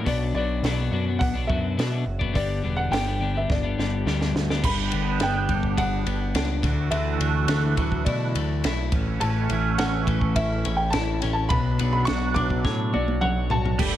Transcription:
Already playing: D4
0.05 B1 B2 F#3 B3 D4 D5, kick, open hi-hat
0.34 B1 B2 F#3 B3 D4 D5
0.63 B1 B2 F#3 B3 D4, snare, open hi-hat
0.78 F#3 B3 D4
0.91 F#2 B2 F#3 B3 D4 F#4
1.06 F#3 B3 D4
1.19 B1 B3 F#5, kick, open hi-hat
1.34 F#3 B3 D4
1.47 F#2 B2 F#3 B3 D4 F#4 E5, kick
1.77 B2 F#3 B3 D4, snare, open hi-hat
1.90 F#3 B3 D4
2.05 F#1 F#3, muted clean electric guitar stroke
2.19 F#3 B3 D4, kick
2.33 G1 G2 D3 G3 B3 D4 D5, kick, open hi-hat
2.62 E1 D3 G3 B3 D4
2.77 F#5
2.91 G1 G2 D3 G3 B3 D4 G5, snare, open hi-hat
3.06 G3 B3 D4
3.20 D3 G3 B3 D4 G4
3.34 G3 B3 D4 E5
3.49 G1 B3 D5, kick, snare
3.63 G3 B3 D4
3.77 G1 D3 G3 B3 D4 G4, snare
4.06 D2 G2 D3 G3 B3 D4, snare
4.20 G3 B3 D4, snare
4.35 D2 B3, muted clean electric guitar stroke, snare
4.50 G3 B3 D4, snare
4.63 G1 G2 B3 D4 G4 B5, kick, crash
4.92 G1 D3, ride
5.20 G1 B3 G5, snare, ride
5.49 G1 G3, kick, ride
5.63 kick
5.77 G1 D4 F#5, kick, ride
6.06 G1 B3, ride
6.35 C#2 D4, snare, ride
6.62 D2 D3 E3 A3 D4 F#4, kick, snare, ride
6.91 D2 D3 E5, ride
7.20 D2 D3, ride
7.48 D2 A3, snare, ride
7.77 D2 F#3, kick, ride
7.92 kick
8.05 B2 E4 D5, kick, ride
8.35 D2 A3, ride
8.64 B1 E4, snare, ride
8.92 A1 A2 E3 A3 C#4, kick, ride
9.20 A1 A2 A5, ride
9.49 A1 E3, ride
9.78 A1 C#4 F#5, snare, ride
10.07 A1 A3, kick, ride
10.21 kick
10.36 A1 E4 E5, kick, ride
10.65 A1 C#4, ride
10.77 G5
10.90 A1 E4 A5, snare, ride
11.22 A1 C#4, snare, ride
11.33 A5
11.49 B2 F#3 B5, kick, ride
11.53 D4
11.79 B1 B3, ride
11.93 B5
12.05 B1 F#4 C#6, snare, ride
12.34 B1 D4 D6, kick, ride
12.50 kick
12.65 A2 C#5, kick, snare
12.93 B1 F#4 D5, high tom
13.08 high tom
13.21 B1 C#5 F#5, mid tom
13.50 B1 F#4 A5, floor tom
13.66 floor tom
13.79 G1 G3 A3 D4 G4 A4 B4 G5 B5, kick, crash

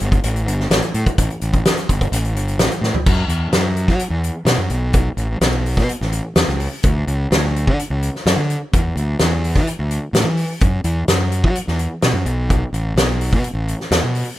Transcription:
0.00 G1, closed hi-hat
0.12 kick, closed hi-hat
0.24 A1, closed hi-hat
0.36 closed hi-hat
0.47 G1, closed hi-hat
0.60 snare
0.70 A1, snare, closed hi-hat
0.82 closed hi-hat
0.94 A2, closed hi-hat
1.06 kick, closed hi-hat
1.18 A1, kick, closed hi-hat
1.30 closed hi-hat
1.41 A1, closed hi-hat
1.53 kick, closed hi-hat
1.65 snare, closed hi-hat
1.77 snare, closed hi-hat
1.89 G1, kick, closed hi-hat
2.01 kick, closed hi-hat
2.12 A1, closed hi-hat
2.25 closed hi-hat
2.36 G1, closed hi-hat
2.48 closed hi-hat
2.58 A1, snare, closed hi-hat
2.71 closed hi-hat
2.81 A2, snare
2.94 floor tom
3.06 F#2, kick, crash
3.28 E2, closed hi-hat
3.52 F#2, snare, closed hi-hat
3.77 closed hi-hat
3.88 F#3, kick, snare
3.99 closed hi-hat
4.10 E2
4.24 closed hi-hat
4.45 B2, snare, closed hi-hat
4.58 F#2
4.70 B1, closed hi-hat
4.93 kick, closed hi-hat
5.17 A1, closed hi-hat
5.41 B1, snare, closed hi-hat
5.66 open hi-hat
5.77 B2, kick, snare
5.89 closed hi-hat
6.01 A1, snare
6.12 closed hi-hat
6.36 E2, snare, closed hi-hat
6.48 C#2, snare
6.60 open hi-hat
6.83 D2, kick, closed hi-hat
7.07 C#2, closed hi-hat
7.31 D2, snare, closed hi-hat
7.56 closed hi-hat
7.67 D3, kick
7.79 closed hi-hat
7.90 C#2
8.03 closed hi-hat
8.15 snare
8.26 F#2, snare, closed hi-hat
8.36 D3
8.50 closed hi-hat
8.73 E2, kick, closed hi-hat
8.96 D2, closed hi-hat
9.19 E2, snare, closed hi-hat
9.44 open hi-hat
9.55 E3, kick, snare
9.67 closed hi-hat
9.79 D2
9.91 closed hi-hat
10.13 A2, snare, closed hi-hat
10.24 E3
10.37 open hi-hat
10.61 F#2, kick, closed hi-hat
10.84 E2, closed hi-hat
11.08 F#2, snare, closed hi-hat
11.32 closed hi-hat
11.44 F#3, kick
11.55 closed hi-hat
11.67 E2, snare
11.79 closed hi-hat
12.02 B2, snare, closed hi-hat
12.13 F#2
12.25 B1, closed hi-hat
12.50 kick, closed hi-hat
12.73 A1, closed hi-hat
12.95 B1, snare, closed hi-hat
13.21 open hi-hat
13.33 B2, kick
13.44 closed hi-hat
13.53 A1
13.68 closed hi-hat
13.80 snare
13.91 E2, snare, closed hi-hat
14.03 B2
14.15 open hi-hat

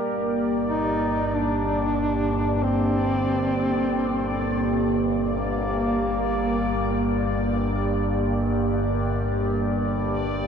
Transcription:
Already playing: A#3 G4 D5
0.01 G1 G2 D5
0.68 D#4
1.35 D4
2.63 C4
5.26 A#3

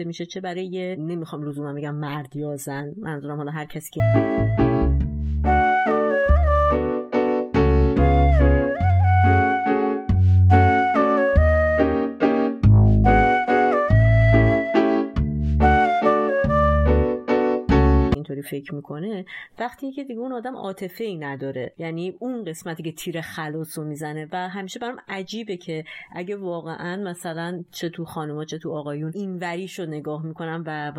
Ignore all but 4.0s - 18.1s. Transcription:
Already playing: A1 E5
4.14 A3 C#4 E4 G4
4.38 A1
4.57 B1 A3 C#4 E4 G4
4.81 C#2
5.00 D2
5.44 A3 D4 F#4 A4 F#5
5.85 A3 D4 F#4 A4 D#5
5.91 D5
6.11 C#5
6.29 D2 D5
6.37 F5
6.44 D5 D#5
6.70 B3 D4 F#4 A4
7.12 B3 D4 F#4 A4
7.54 C#2 A3 C#4 F#4 A4
7.96 C#2 B3 C#4 F4 G#4 F5
8.39 B3 C#4 F4 G#4 C#5
8.76 F5
8.80 F#2 F#5
8.90 F5
9.00 F#5 G#5
9.23 A3 C#4 F#4 G#4
9.65 A3 C#4 F#4 G#4
10.09 F#2
10.50 A3 C#4 F#4 A4 F#5
10.94 A3 C#4 F#4 A4 D5
11.18 C#5
11.35 D#2 D#5
11.78 A#3 C#4 D#4 G4
12.20 A#3 C#4 D#4 G4
12.63 G#1
13.05 B3 D4 F#4 G#4 F#5
13.47 B3 D4 F#4 G#4 F#5
13.72 D5
13.89 A1 E5
14.32 A3 C#4 E4 G4
14.74 A3 C#4 E4 G4
15.16 D2
15.60 A3 D4 F#4 A4 F#5
15.85 F5
16.01 A3 D4 F#4 A4 D5
16.29 C#5
16.44 D2 D5
16.86 B3 D4 F#4 A4
17.28 B3 D4 F#4 A4
17.69 C#2 A3 C#4 F#4 A4

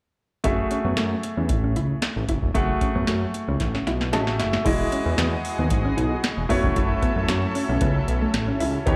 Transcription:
0.44 F#1 A3 F#4 G#4 E5, kick, closed hi-hat
0.59 muted clean electric guitar stroke
0.71 C#4, closed hi-hat
0.85 F#2 B3
0.97 F#2 A3, snare, closed hi-hat
1.23 muted clean electric guitar stroke, closed hi-hat
1.37 E2 C#4
1.49 A1, muted clean electric guitar stroke, kick, closed hi-hat
1.64 C#4
1.76 C#2 E4, closed hi-hat
2.02 snare, closed hi-hat
2.16 A1
2.29 F#1 E4, kick, closed hi-hat
2.42 E1, kick
2.54 F#1 A3 F#4 G#4 F#5, kick, closed hi-hat
2.69 muted clean electric guitar stroke
2.81 C#4, kick, closed hi-hat
2.95 F#2 B3
3.07 F#2 A3, snare, closed hi-hat
3.34 muted clean electric guitar stroke, closed hi-hat
3.48 C#2 C#4
3.60 A1, muted clean electric guitar stroke, kick, snare, closed hi-hat
3.75 C#4, snare
3.87 B1 E4, snare, closed hi-hat
4.01 snare
4.12 A1 A3 C#4 F#4 G#4 D#5 A5, snare, closed hi-hat
4.20 E5
4.27 muted clean electric guitar stroke, snare
4.39 F#1 E5, snare, closed hi-hat
4.53 A3, snare
4.65 E1 E3 G#3 E4 F#4 G#4 D#5, kick, closed hi-hat, crash
4.80 muted clean electric guitar stroke
4.92 C#4, closed hi-hat
5.06 E2
5.18 E2 B3, snare, closed hi-hat
5.33 muted clean electric guitar stroke
5.45 open hi-hat
5.59 D#2 B3
5.70 G#1, muted clean electric guitar stroke, kick, closed hi-hat
5.85 C#4
5.97 B1 D#4, closed hi-hat
6.24 muted clean electric guitar stroke, snare, closed hi-hat
6.37 E1
6.49 F#1 F#3 A3 B3 C#4 E4 F#4 A4 C#5, kick, open hi-hat
6.64 E1 C#4, kick
6.76 F#1 E4, kick, closed hi-hat
7.02 B3, kick, closed hi-hat
7.16 F#2, muted clean electric guitar stroke
7.28 F#2, muted clean electric guitar stroke, snare, closed hi-hat
7.55 C#4, open hi-hat
7.69 B1 C#4
7.81 C#2 B3, kick, closed hi-hat
8.08 B1, muted clean electric guitar stroke, closed hi-hat
8.22 A3
8.34 A1, muted clean electric guitar stroke, snare, closed hi-hat
8.48 C#4
8.60 C#2 E4, open hi-hat
8.86 D#2 D#3 B3 D#4 G4 C#5 F#5, kick, closed hi-hat

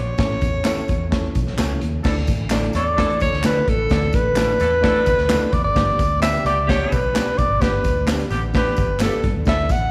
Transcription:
Already playing: A#1 C#5
0.18 A1 A2 C#4 E4 A4 C#5, kick, snare, closed hi-hat, tambourine
0.41 E2, kick, closed hi-hat, tambourine
0.64 C#4 E4 A4 C#5, snare, clap, closed hi-hat, tambourine
0.77 muted fingered electric bass stroke
0.88 E2, kick, closed hi-hat, tambourine
1.11 C#4 E4 A4 C#5, kick, snare, closed hi-hat, tambourine
1.35 B1, kick, closed hi-hat, tambourine
1.47 snare
1.57 C#2 C#4 E4 A4 C#5, snare, clap, closed hi-hat, tambourine
1.81 D#2, closed hi-hat
2.03 D2 D3 E3 A3 D4 E4 A4 D5, kick, snare, crash, tambourine
2.27 A1, kick, closed hi-hat, tambourine
2.50 A3 D4 E4 A4 D5, snare, clap, closed hi-hat, tambourine
2.63 closed hi-hat
2.73 E2 E3 D4 A4 D5, closed hi-hat, tambourine
2.97 E3 A3 D4 E4 A4 D5, kick, snare, closed hi-hat
3.10 closed hi-hat
3.20 D2 C#5, kick, closed hi-hat, tambourine
3.33 D2, snare
3.43 D3 A3 D4 E4 A4 B4 D5, snare, clap, closed hi-hat, tambourine
3.68 A1 A4, kick, closed hi-hat
3.90 D2 D3 E3 A3 D4 E4 A4 D5, kick, snare, closed hi-hat, tambourine
4.13 A1 B4, kick, closed hi-hat, tambourine
4.36 A3 D4 E4 A4 D5, snare, clap, closed hi-hat, tambourine
4.60 E2 E3 D4 A4, closed hi-hat, tambourine
4.81 E3 A3 D4 E4 A4 D5, kick, snare, closed hi-hat
4.95 closed hi-hat
5.06 D2, kick, closed hi-hat, tambourine
5.18 D2, snare
5.28 A3 D4 E4 A4 D5, snare, clap, closed hi-hat, tambourine
5.52 E2 D5, kick, closed hi-hat, tambourine
5.63 G#1 D5
5.75 G1 G2 D3 B3 D4 G4 B4 D5, kick, snare, closed hi-hat, tambourine
5.99 D2, kick, closed hi-hat, tambourine
6.21 B3 D4 G4 B4 D5 E5, snare, clap, closed hi-hat, tambourine
6.34 closed hi-hat
6.45 C#2 D3 B3 G4 D5, closed hi-hat, tambourine
6.67 D3 B3 D4 G4 B4 C#5 D5, kick, snare, closed hi-hat, tambourine
6.92 B1 B4, kick, closed hi-hat, tambourine
7.14 B3 D4 G4 B4 D5, snare, clap, closed hi-hat, tambourine
7.38 B1 D5, kick, closed hi-hat, tambourine
7.49 G#1
7.61 G1 G2 D3 B3 D4 G4 B4 D5, kick, snare, closed hi-hat, tambourine
7.84 D2, kick, closed hi-hat, tambourine
8.07 B3 D4 G4 B4 D5, snare, clap, closed hi-hat, tambourine
8.20 closed hi-hat
8.30 A1 D3 B3 G4, closed hi-hat, tambourine
8.53 D3 B3 D4 G4 B4 D5, kick, snare, closed hi-hat, tambourine
8.67 closed hi-hat
8.76 G1, kick, closed hi-hat, tambourine
8.88 G1
8.99 B3 D4 G4 A4 B4 D5, snare, clap, closed hi-hat, tambourine
9.24 G2, kick, closed hi-hat
9.36 D#2
9.45 D2 D3 E3 A3 D4 E4 A4 D5 E5, kick, snare, closed hi-hat, tambourine
9.69 A1 F#5, kick, closed hi-hat, tambourine

